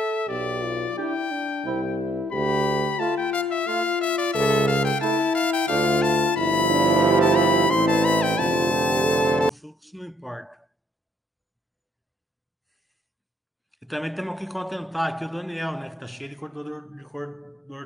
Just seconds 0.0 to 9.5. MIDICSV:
0, 0, Header, 1, 6, 480
1, 0, Start_track
1, 0, Tempo, 676437
1, 198, Time_signature, 3, 2, 24, 8
1, 6736, End_track
2, 0, Start_track
2, 0, Title_t, "Trumpet"
2, 0, Program_c, 0, 56
2, 0, Note_on_c, 0, 76, 109
2, 202, Note_off_c, 0, 76, 0
2, 205, Note_on_c, 0, 74, 104
2, 683, Note_off_c, 0, 74, 0
2, 696, Note_on_c, 0, 79, 106
2, 1401, Note_off_c, 0, 79, 0
2, 1648, Note_on_c, 0, 83, 116
2, 2122, Note_on_c, 0, 81, 106
2, 2133, Note_off_c, 0, 83, 0
2, 2243, Note_off_c, 0, 81, 0
2, 2253, Note_on_c, 0, 79, 107
2, 2359, Note_off_c, 0, 79, 0
2, 2364, Note_on_c, 0, 77, 123
2, 2418, Note_off_c, 0, 77, 0
2, 2491, Note_on_c, 0, 76, 119
2, 2603, Note_on_c, 0, 77, 126
2, 2613, Note_off_c, 0, 76, 0
2, 2842, Note_off_c, 0, 77, 0
2, 2846, Note_on_c, 0, 76, 124
2, 2961, Note_off_c, 0, 76, 0
2, 2965, Note_on_c, 0, 74, 121
2, 3072, Note_off_c, 0, 74, 0
2, 3076, Note_on_c, 0, 76, 121
2, 3313, Note_off_c, 0, 76, 0
2, 3317, Note_on_c, 0, 77, 127
2, 3434, Note_off_c, 0, 77, 0
2, 3439, Note_on_c, 0, 79, 117
2, 3548, Note_off_c, 0, 79, 0
2, 3552, Note_on_c, 0, 81, 116
2, 3790, Note_off_c, 0, 81, 0
2, 3796, Note_on_c, 0, 77, 127
2, 3915, Note_off_c, 0, 77, 0
2, 3925, Note_on_c, 0, 79, 127
2, 4026, Note_off_c, 0, 79, 0
2, 4030, Note_on_c, 0, 77, 127
2, 4273, Note_on_c, 0, 81, 127
2, 4283, Note_off_c, 0, 77, 0
2, 4511, Note_off_c, 0, 81, 0
2, 4515, Note_on_c, 0, 83, 127
2, 5097, Note_off_c, 0, 83, 0
2, 5113, Note_on_c, 0, 81, 127
2, 5218, Note_on_c, 0, 83, 127
2, 5229, Note_off_c, 0, 81, 0
2, 5464, Note_on_c, 0, 84, 127
2, 5475, Note_off_c, 0, 83, 0
2, 5584, Note_off_c, 0, 84, 0
2, 5588, Note_on_c, 0, 81, 127
2, 5710, Note_on_c, 0, 83, 127
2, 5721, Note_off_c, 0, 81, 0
2, 5835, Note_on_c, 0, 79, 124
2, 5846, Note_off_c, 0, 83, 0
2, 5947, Note_on_c, 0, 81, 127
2, 5958, Note_off_c, 0, 79, 0
2, 6669, Note_off_c, 0, 81, 0
2, 6674, Note_on_c, 0, 81, 120
2, 6736, Note_off_c, 0, 81, 0
2, 6736, End_track
3, 0, Start_track
3, 0, Title_t, "French horn"
3, 0, Program_c, 1, 60
3, 0, Note_on_c, 1, 69, 116
3, 200, Note_on_c, 1, 67, 83
3, 210, Note_off_c, 1, 69, 0
3, 445, Note_on_c, 1, 65, 94
3, 455, Note_off_c, 1, 67, 0
3, 686, Note_off_c, 1, 65, 0
3, 690, Note_on_c, 1, 64, 97
3, 933, Note_on_c, 1, 62, 83
3, 943, Note_off_c, 1, 64, 0
3, 1176, Note_on_c, 1, 64, 92
3, 1187, Note_off_c, 1, 62, 0
3, 1645, Note_off_c, 1, 64, 0
3, 1649, Note_on_c, 1, 67, 114
3, 2133, Note_on_c, 1, 65, 93
3, 2143, Note_off_c, 1, 67, 0
3, 2602, Note_off_c, 1, 65, 0
3, 2607, Note_on_c, 1, 65, 100
3, 3077, Note_off_c, 1, 65, 0
3, 3087, Note_on_c, 1, 69, 123
3, 3390, Note_off_c, 1, 69, 0
3, 3563, Note_on_c, 1, 64, 114
3, 4012, Note_off_c, 1, 64, 0
3, 4040, Note_on_c, 1, 65, 117
3, 4507, Note_off_c, 1, 65, 0
3, 4519, Note_on_c, 1, 64, 107
3, 4750, Note_off_c, 1, 64, 0
3, 4757, Note_on_c, 1, 62, 109
3, 4995, Note_on_c, 1, 67, 124
3, 5005, Note_off_c, 1, 62, 0
3, 5470, Note_on_c, 1, 64, 110
3, 5480, Note_off_c, 1, 67, 0
3, 5946, Note_off_c, 1, 64, 0
3, 5951, Note_on_c, 1, 65, 105
3, 6189, Note_on_c, 1, 67, 112
3, 6199, Note_off_c, 1, 65, 0
3, 6424, Note_on_c, 1, 69, 118
3, 6434, Note_off_c, 1, 67, 0
3, 6736, Note_off_c, 1, 69, 0
3, 6736, End_track
4, 0, Start_track
4, 0, Title_t, "Flugelhorn"
4, 0, Program_c, 2, 56
4, 690, Note_on_c, 2, 67, 75
4, 803, Note_off_c, 2, 67, 0
4, 1175, Note_on_c, 2, 64, 81
4, 1288, Note_off_c, 2, 64, 0
4, 2127, Note_on_c, 2, 65, 85
4, 2241, Note_off_c, 2, 65, 0
4, 2606, Note_on_c, 2, 65, 86
4, 2720, Note_off_c, 2, 65, 0
4, 3558, Note_on_c, 2, 64, 90
4, 3671, Note_off_c, 2, 64, 0
4, 4034, Note_on_c, 2, 62, 91
4, 4147, Note_off_c, 2, 62, 0
4, 4512, Note_on_c, 2, 64, 114
4, 5467, Note_on_c, 2, 60, 109
4, 5478, Note_off_c, 2, 64, 0
4, 5940, Note_off_c, 2, 60, 0
4, 5945, Note_on_c, 2, 60, 106
4, 6736, Note_off_c, 2, 60, 0
4, 6736, End_track
5, 0, Start_track
5, 0, Title_t, "Trombone"
5, 0, Program_c, 3, 57
5, 689, Note_on_c, 3, 62, 69
5, 802, Note_off_c, 3, 62, 0
5, 1171, Note_on_c, 3, 60, 73
5, 1285, Note_off_c, 3, 60, 0
5, 2121, Note_on_c, 3, 57, 83
5, 2235, Note_off_c, 3, 57, 0
5, 2603, Note_on_c, 3, 57, 80
5, 2716, Note_off_c, 3, 57, 0
5, 3563, Note_on_c, 3, 57, 96
5, 3677, Note_off_c, 3, 57, 0
5, 4038, Note_on_c, 3, 57, 90
5, 4152, Note_off_c, 3, 57, 0
5, 4511, Note_on_c, 3, 53, 122
5, 5463, Note_on_c, 3, 52, 97
5, 5473, Note_off_c, 3, 53, 0
5, 5943, Note_off_c, 3, 52, 0
5, 5948, Note_on_c, 3, 50, 106
5, 6736, Note_off_c, 3, 50, 0
5, 6736, End_track
6, 0, Start_track
6, 0, Title_t, "Tuba"
6, 0, Program_c, 4, 58
6, 202, Note_on_c, 4, 35, 85
6, 609, Note_off_c, 4, 35, 0
6, 1170, Note_on_c, 4, 36, 95
6, 1570, Note_off_c, 4, 36, 0
6, 1649, Note_on_c, 4, 38, 102
6, 2045, Note_off_c, 4, 38, 0
6, 3085, Note_on_c, 4, 37, 115
6, 3482, Note_off_c, 4, 37, 0
6, 4040, Note_on_c, 4, 38, 105
6, 4437, Note_off_c, 4, 38, 0
6, 4518, Note_on_c, 4, 31, 110
6, 5441, Note_off_c, 4, 31, 0
6, 5466, Note_on_c, 4, 33, 110
6, 5949, Note_on_c, 4, 29, 104
6, 5960, Note_off_c, 4, 33, 0
6, 6736, Note_off_c, 4, 29, 0
6, 6736, End_track
0, 0, End_of_file